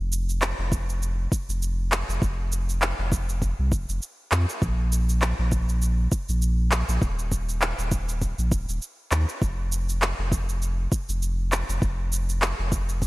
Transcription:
Already playing: sub bass F1
0.12 shaker
0.29 shaker
0.42 clap, shaker
0.59 sub bass F1
0.72 kick, shaker
0.89 shaker
1.03 shaker
1.32 kick, shaker
1.49 sub bass F1, shaker
1.62 shaker
1.92 clap, shaker
2.09 sub bass F1, shaker
2.22 sub bass F1, kick, shaker
2.52 shaker
2.69 shaker
2.82 clap, shaker
2.99 sub bass F1
3.12 kick, shaker
3.29 shaker
3.42 kick, shaker
3.59 sub bass C2
3.72 sub bass F1, kick, shaker
3.89 sub bass F1, shaker
4.02 shaker
4.32 sub bass F2, clap, shaker
4.49 shaker
4.62 sub bass A#1, kick, shaker
4.92 shaker
5.09 shaker
5.22 clap, shaker
5.39 sub bass A#1
5.52 kick, shaker
5.69 shaker
5.82 shaker
6.12 kick, shaker
6.29 sub bass A#1, shaker
6.42 shaker
6.72 clap, shaker
6.89 sub bass A#1, shaker
7.02 sub bass D#1, kick, shaker
7.19 shaker
7.32 kick, shaker
7.49 shaker
7.62 clap, shaker
7.79 sub bass D#1, shaker
7.92 kick, shaker
8.09 shaker
8.22 kick, shaker
8.38 sub bass A#1, shaker
8.52 sub bass D#1, kick, shaker
8.68 sub bass D#1, shaker
8.82 shaker
9.12 sub bass D#2, clap, shaker
9.29 shaker
9.42 sub bass F1, kick, shaker
9.72 shaker
9.89 shaker
10.02 clap, shaker
10.19 sub bass F1
10.32 kick, shaker
10.49 shaker
10.62 shaker
10.92 kick, shaker
11.09 sub bass F1, shaker
11.23 shaker
11.52 clap, shaker
11.69 sub bass F1, shaker
11.82 sub bass F1, kick, shaker
12.12 shaker
12.29 shaker
12.42 clap, shaker
12.59 sub bass F1
12.72 kick, shaker
12.89 shaker
13.02 kick, shaker

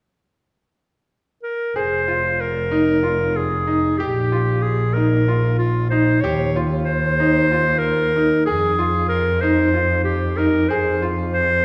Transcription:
1.43 clarinet A#4
1.76 double bass F1, grand piano G#4, clarinet C5
2.08 grand piano F4
2.41 clarinet A#4
2.71 grand piano D#4
3.03 grand piano F4
3.36 clarinet G#4
3.67 grand piano D#4
3.98 double bass A#1, clarinet G4, grand piano G4
4.32 grand piano F4
4.62 clarinet G#4
4.93 grand piano D#4, clarinet A#4
5.28 grand piano F4
5.58 clarinet F4
5.90 grand piano D#4, clarinet C5
6.21 double bass D#2, grand piano G4, clarinet C#5
6.56 grand piano F4
6.84 clarinet C5
7.20 grand piano D#4
7.52 grand piano F4
7.78 clarinet A#4
8.16 grand piano D#4
8.45 double bass F2, clarinet G#4, grand piano G#4
8.79 grand piano F4
9.09 clarinet A#4
9.41 grand piano D#4, clarinet C5
9.74 grand piano F4
10.04 clarinet G4
10.37 grand piano D#4, clarinet A#4
10.69 double bass F2, grand piano G#4, clarinet C5
11.02 grand piano F4
11.33 clarinet C5

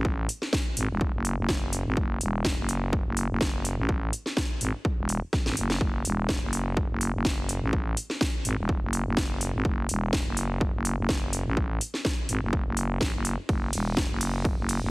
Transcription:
Already playing: fm bass A1
0.05 kick
0.29 open hi-hat
0.42 snare
0.53 kick, snare
0.77 fm bass G#1, open hi-hat
0.90 fm bass E1
1.01 kick
1.14 fm bass F#1
1.25 open hi-hat
1.38 fm bass F#1
1.49 kick, snare
1.73 open hi-hat
1.86 fm bass G#1
1.97 fm bass F#1, kick
2.21 fm bass E1, open hi-hat
2.45 kick, snare
2.58 fm bass F#1
2.69 open hi-hat
2.93 kick
3.06 fm bass F#1
3.17 open hi-hat
3.30 fm bass F#1
3.41 kick, snare
3.65 open hi-hat
3.78 fm bass A1
3.89 kick
4.13 open hi-hat
4.26 snare
4.37 kick, snare
4.61 fm bass G#1, open hi-hat
4.85 kick
4.98 fm bass E1
5.09 open hi-hat
5.33 kick, snare
5.46 fm bass G#1, snare
5.57 fm bass F#1, open hi-hat
5.70 snare
5.81 fm bass F#1, kick
6.05 fm bass E1, open hi-hat
6.29 kick, snare
6.42 fm bass F#1
6.53 open hi-hat
6.77 kick
6.90 fm bass F#1
7.01 open hi-hat
7.14 fm bass F#1
7.25 kick, snare
7.49 open hi-hat
7.62 fm bass A1
7.73 kick
7.97 open hi-hat
8.10 snare
8.21 kick, snare
8.45 fm bass G#1, open hi-hat
8.58 fm bass E1
8.69 kick
8.82 fm bass F#1
8.93 open hi-hat
9.06 fm bass F#1
9.17 kick, snare
9.41 open hi-hat
9.54 fm bass G#1
9.65 fm bass F#1, kick
9.89 fm bass E1, open hi-hat
10.13 kick, snare
10.26 fm bass F#1
10.37 open hi-hat
10.61 kick
10.74 fm bass F#1
10.85 open hi-hat
10.98 fm bass F#1
11.09 kick, snare
11.33 open hi-hat
11.46 fm bass A1
11.57 kick
11.81 open hi-hat
11.94 snare
12.05 kick, snare
12.29 fm bass G#1, open hi-hat
12.42 fm bass F#1
12.53 kick
12.66 fm bass F#1
12.77 open hi-hat
13.01 fm bass A1, kick, snare
13.14 fm bass F#1
13.25 open hi-hat
13.49 fm bass F#1, kick, ride
13.73 fm bass E1, open hi-hat, ride
13.97 kick, snare, ride
14.10 fm bass F#1
14.21 open hi-hat, ride
14.45 kick, ride
14.58 fm bass F#1
14.69 open hi-hat, ride
14.82 fm bass F#1

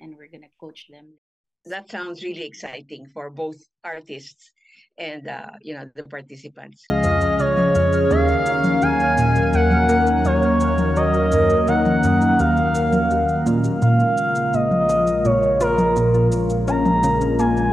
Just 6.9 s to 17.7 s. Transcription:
Already playing: synth drone C#2, analog synth pad C#3 F3 G#3 C#4 G#4, analog synth lead D#5, synth texture F6
7.03 synth arpeggio sound F2, cabasa
7.21 cabasa
7.39 synth arpeggio sound C#3, analog synth lead C#5, cabasa
7.57 high tom, cabasa
7.75 synth arpeggio sound F2, cabasa
7.93 cabasa
8.10 synth drone D#2, synth arpeggio sound D#2, analog synth pad D#3 F#3 A#3 A#4, analog synth lead F5, cabasa
8.28 cabasa
8.46 cabasa
8.64 high tom, cabasa
8.82 synth arpeggio sound D#2, analog synth lead G#5, cabasa
9.00 cabasa
9.18 synth arpeggio sound A#2, cabasa
9.35 cabasa
9.53 synth arpeggio sound D#2, analog synth lead F#5, cabasa
9.71 high tom, cabasa
9.89 synth arpeggio sound A#3, cabasa
10.07 cabasa
10.25 synth arpeggio sound D#2, analog synth lead C#5, cabasa
10.42 cabasa
10.60 cabasa
10.78 high tom, cabasa
10.96 synth arpeggio sound F#3, analog synth lead D#5, cabasa
11.14 cabasa
11.32 synth arpeggio sound F#2, cabasa
11.50 cabasa
11.67 synth arpeggio sound D#3, analog synth lead F#5, cabasa
11.85 high tom, cabasa
12.03 synth arpeggio sound F#2, cabasa
12.21 cabasa
12.39 synth arpeggio sound D#2, analog synth lead F5, cabasa
12.57 cabasa
12.75 cabasa
12.93 high tom, cabasa
13.10 synth arpeggio sound D#2, cabasa
13.29 cabasa
13.46 synth arpeggio sound A#2, cabasa
13.64 cabasa
13.82 synth drone A#1, synth arpeggio sound A#2, analog synth pad C#3 G#3 A#3 F4 A#4, analog synth lead F5, cabasa
14.00 cabasa
14.18 cabasa
14.35 cabasa
14.53 synth arpeggio sound A#2, analog synth lead D#5, cabasa
14.71 high tom, cabasa
14.89 synth arpeggio sound F3, cabasa
15.07 cabasa
15.25 synth arpeggio sound A#2, analog synth lead C#5, cabasa
15.43 cabasa
15.61 synth arpeggio sound F4, analog synth lead A#4, cabasa
15.78 high tom, cabasa
15.96 synth arpeggio sound A#2, cabasa
16.14 cabasa
16.32 cabasa
16.50 cabasa
16.68 synth arpeggio sound C#4, analog synth lead A#5, cabasa
16.86 high tom, cabasa
17.03 synth arpeggio sound C#3, cabasa
17.21 cabasa
17.38 synth arpeggio sound A#3, analog synth lead G#5, cabasa
17.57 cabasa

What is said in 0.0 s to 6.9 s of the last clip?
and we're gonna coach them. That sounds really exciting for both artists and uh, you know the participants.